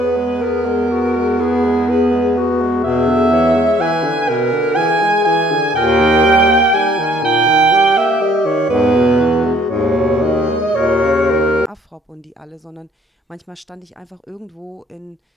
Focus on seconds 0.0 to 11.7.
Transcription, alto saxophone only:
0, 0, Header, 1, 2, 480
1, 0, Start_track
1, 0, Tempo, 967742
1, 1411, Time_signature, 3, 2, 24, 8
1, 2367, Tempo, 980392
1, 4287, Tempo, 995025
1, 4767, Tempo, 1063830
1, 5247, Tempo, 1142857
1, 5626, End_track
2, 0, Start_track
2, 0, Title_t, "Alto saxophone"
2, 0, Program_c, 0, 65
2, 0, Note_on_c, 0, 71, 90
2, 206, Note_on_c, 0, 70, 81
2, 214, Note_off_c, 0, 71, 0
2, 696, Note_on_c, 0, 68, 93
2, 703, Note_off_c, 0, 70, 0
2, 939, Note_on_c, 0, 71, 86
2, 946, Note_off_c, 0, 68, 0
2, 1176, Note_off_c, 0, 71, 0
2, 1407, Note_on_c, 0, 76, 102
2, 1890, Note_on_c, 0, 80, 89
2, 1898, Note_off_c, 0, 76, 0
2, 2126, Note_on_c, 0, 70, 107
2, 2133, Note_off_c, 0, 80, 0
2, 2361, Note_on_c, 0, 80, 114
2, 2368, Note_off_c, 0, 70, 0
2, 2596, Note_off_c, 0, 80, 0
2, 2599, Note_on_c, 0, 80, 101
2, 2842, Note_off_c, 0, 80, 0
2, 2847, Note_on_c, 0, 79, 108
2, 3332, Note_on_c, 0, 80, 100
2, 3339, Note_off_c, 0, 79, 0
2, 3575, Note_off_c, 0, 80, 0
2, 3578, Note_on_c, 0, 79, 115
2, 3935, Note_on_c, 0, 76, 94
2, 3942, Note_off_c, 0, 79, 0
2, 4053, Note_on_c, 0, 75, 91
2, 4061, Note_off_c, 0, 76, 0
2, 4174, Note_on_c, 0, 73, 92
2, 4181, Note_off_c, 0, 75, 0
2, 4287, Note_off_c, 0, 73, 0
2, 4290, Note_on_c, 0, 71, 107
2, 4627, Note_off_c, 0, 71, 0
2, 4771, Note_on_c, 0, 73, 80
2, 5006, Note_on_c, 0, 75, 94
2, 5012, Note_off_c, 0, 73, 0
2, 5246, Note_on_c, 0, 73, 105
2, 5253, Note_off_c, 0, 75, 0
2, 5477, Note_on_c, 0, 70, 90
2, 5484, Note_off_c, 0, 73, 0
2, 5626, Note_off_c, 0, 70, 0
2, 5626, End_track
0, 0, End_of_file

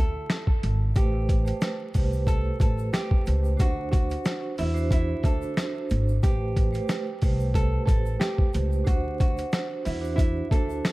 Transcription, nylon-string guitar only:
0, 0, Header, 1, 2, 480
1, 0, Start_track
1, 0, Tempo, 659341
1, 697, Time_signature, 4, 2, 24, 8
1, 7951, End_track
2, 0, Start_track
2, 0, Title_t, "Nylon-string guitar"
2, 0, Program_c, 0, 24
2, 0, Note_on_c, 0, 69, 81
2, 328, Note_off_c, 0, 69, 0
2, 702, Note_on_c, 0, 67, 96
2, 1283, Note_off_c, 0, 67, 0
2, 1654, Note_on_c, 0, 69, 96
2, 1871, Note_off_c, 0, 69, 0
2, 1907, Note_on_c, 0, 69, 72
2, 2119, Note_off_c, 0, 69, 0
2, 2132, Note_on_c, 0, 67, 90
2, 2351, Note_off_c, 0, 67, 0
2, 2625, Note_on_c, 0, 66, 97
2, 2838, Note_off_c, 0, 66, 0
2, 2850, Note_on_c, 0, 66, 78
2, 3305, Note_off_c, 0, 66, 0
2, 3338, Note_on_c, 0, 64, 76
2, 3554, Note_off_c, 0, 64, 0
2, 3582, Note_on_c, 0, 64, 87
2, 3796, Note_off_c, 0, 64, 0
2, 3823, Note_on_c, 0, 69, 80
2, 4171, Note_off_c, 0, 69, 0
2, 4535, Note_on_c, 0, 67, 98
2, 5120, Note_off_c, 0, 67, 0
2, 5496, Note_on_c, 0, 69, 93
2, 5709, Note_off_c, 0, 69, 0
2, 5718, Note_on_c, 0, 69, 77
2, 5943, Note_off_c, 0, 69, 0
2, 5966, Note_on_c, 0, 67, 83
2, 6187, Note_off_c, 0, 67, 0
2, 6454, Note_on_c, 0, 66, 94
2, 6672, Note_off_c, 0, 66, 0
2, 6699, Note_on_c, 0, 66, 84
2, 7150, Note_off_c, 0, 66, 0
2, 7173, Note_on_c, 0, 64, 80
2, 7386, Note_off_c, 0, 64, 0
2, 7395, Note_on_c, 0, 64, 87
2, 7621, Note_off_c, 0, 64, 0
2, 7655, Note_on_c, 0, 69, 83
2, 7951, Note_off_c, 0, 69, 0
2, 7951, End_track
0, 0, End_of_file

